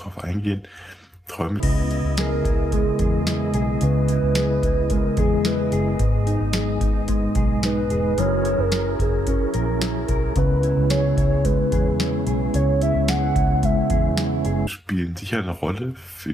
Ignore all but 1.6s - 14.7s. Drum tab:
CC |x-------|--------|--------|--------|
HH |xxxxxxxx|xxxxxxxx|xxxxxxxx|xxxxxxxx|
SD |--o---o-|--o---o-|--o---o-|--o---o-|
BD |o--ooo--|---ooo--|o--ooo--|---oo--o|

CC |--------|--------|
HH |xxxxxxxx|xxxxxxxx|
SD |--o---o-|--o---o-|
BD |o--ooo--|---ooo--|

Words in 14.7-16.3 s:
spielen sicher eine Rolle für